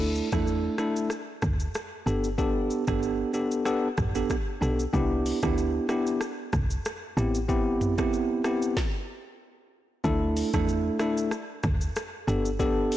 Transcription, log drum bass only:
0.00 0.22 D2 loud
0.33 0.69 E2 medium
1.43 1.68 D2 medium
2.06 2.71 G1 loud
2.88 3.25 G1 loud
3.98 4.23 A1 medium
4.62 4.87 B1 medium
4.94 5.33 C2 loud
5.43 5.80 D2 medium
6.53 6.79 C2 loud
7.17 8.00 A1 loud
7.98 8.35 G1 medium
10.04 10.44 D2 loud
10.54 10.91 E2 medium
11.64 11.89 D2 medium
12.28 12.92 G1 loud

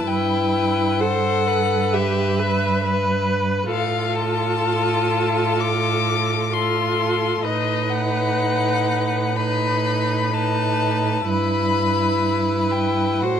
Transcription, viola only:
0.08 1.02 E4 soft
1.00 1.95 A4 soft
1.93 2.41 G4 soft
2.40 2.84 B4 soft
2.84 3.70 B4 soft
3.71 6.49 F4 soft
6.54 7.46 F4 soft
7.44 9.37 D#4 soft
9.37 10.33 D#4 soft
10.34 11.27 D#4 soft
11.29 13.24 E4 soft
13.22 13.40 F#4 soft

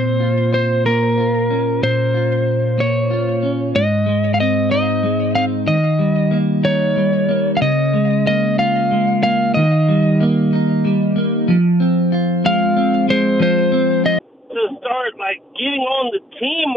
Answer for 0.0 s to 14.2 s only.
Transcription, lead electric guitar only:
0.00 0.53 C5 medium
0.54 0.86 C5 medium
0.86 1.83 A#4 medium
1.83 3.40 C5 medium
2.80 3.75 C#5 medium
3.76 4.34 D#5 medium
4.34 4.40 F5 medium
4.40 4.70 D#5 medium
4.71 5.32 D#5 medium
5.35 5.44 F5 medium
5.68 6.37 D#5 medium
6.65 7.51 C#5 medium
7.57 7.61 F5 medium
7.62 8.26 D#5 medium
8.27 8.59 D#5 medium
8.59 9.22 F5 medium
9.23 9.53 F5 medium
9.54 10.23 D#5 medium
12.46 13.06 F5 loud
13.10 13.40 C5 medium
13.42 14.02 C5 medium
14.06 14.19 D#5 medium

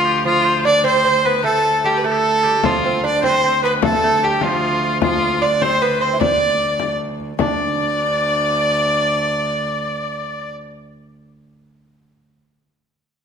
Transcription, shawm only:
0.05 0.24 G4 medium
0.25 0.47 F4 medium
0.45 0.67 C5 medium
0.66 0.85 D5 medium
0.85 1.26 C5 medium
1.24 1.47 B4 medium
1.45 1.64 A4 medium
1.65 1.83 A4 medium
1.85 2.06 G4 medium
2.04 2.13 A4 medium
2.11 2.19 G4 medium
2.18 2.45 A4 medium
2.43 2.62 G4 medium
2.63 2.94 F4 medium
3.21 3.30 C5 medium
3.29 3.37 B4 medium
3.36 3.62 C5 medium
3.62 3.84 B4 medium
3.83 4.22 A4 medium
4.22 4.44 G4 medium
4.42 4.50 F4 medium
4.49 4.56 G4 medium
4.54 5.00 F4 medium
5.00 5.38 F4 medium
5.41 5.50 D5 medium
5.61 5.98 C5 medium
6.00 6.09 C5 medium
6.20 6.96 D5 medium
7.40 10.53 D5 loud

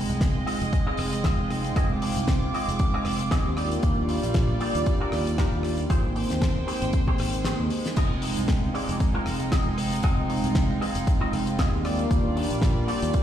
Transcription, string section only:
0.00 3.53 G#3 medium
0.00 5.86 F4 medium
0.00 1.74 D#5 medium
1.76 3.55 D6 medium
3.57 5.88 G3 medium
3.57 5.88 D5 medium
5.91 11.81 G#3 medium
5.91 7.95 C5 medium
5.91 7.95 G5 medium
7.97 11.81 D#4 medium
7.97 13.23 F4 medium
11.85 13.23 G3 medium
11.85 13.23 D5 medium

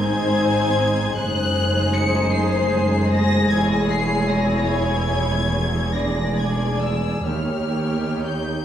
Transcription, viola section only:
0.00 1.16 C4 medium
0.00 1.14 D#4 medium
1.17 5.90 G#3 medium
1.17 3.47 D#4 medium
3.51 5.90 E4 medium
5.94 7.21 G#3 medium
5.94 7.21 D4 medium
7.25 8.64 A#3 medium
7.25 8.64 D#4 medium

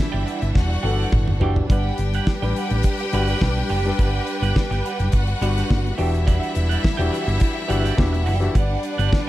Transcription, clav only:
0.00 0.25 E3 medium
0.00 0.26 D4 medium
0.00 0.26 F#4 medium
0.00 0.26 G4 loud
0.84 1.34 E3 medium
0.84 1.34 D4 medium
0.84 1.34 F#4 medium
0.84 1.35 A4 medium
1.40 1.66 E3 medium
1.40 1.66 D4 medium
1.40 1.66 F#4 medium
1.40 1.66 G4 medium
1.69 2.32 G3 medium
1.69 2.32 D4 medium
1.69 2.32 G4 medium
1.69 2.32 B4 medium
2.42 3.04 G3 medium
2.42 3.04 D4 medium
2.42 3.04 G4 medium
2.42 3.04 B4 loud
3.13 3.38 G3 medium
3.13 3.38 D4 medium
3.13 3.38 F#4 medium
3.13 3.38 B4 medium
3.41 3.79 G3 medium
3.41 3.79 D4 medium
3.41 3.80 G4 medium
3.41 3.80 B4 loud
3.86 4.83 G3 medium
3.86 4.84 D4 medium
3.86 4.84 G4 medium
3.86 4.84 B4 loud
5.41 5.91 G3 medium
5.41 5.91 D4 medium
5.41 5.92 F#4 medium
5.41 5.92 D5 medium
5.98 6.85 E3 medium
5.98 6.85 D4 medium
5.98 6.85 F#4 medium
5.98 6.86 G4 medium
6.98 7.60 E3 loud
6.98 7.61 D4 medium
6.98 7.61 F#4 medium
6.98 7.61 G4 loud
7.68 7.94 E3 medium
7.68 7.94 D4 medium
7.68 7.94 F#4 medium
7.68 7.95 G4 medium
7.97 8.36 E3 loud
7.97 8.36 D4 medium
7.97 8.36 F#4 medium
7.97 8.36 G4 loud
8.40 8.55 E3 medium
8.40 8.55 D4 medium
8.40 8.55 F#4 medium
8.40 8.55 G4 loud

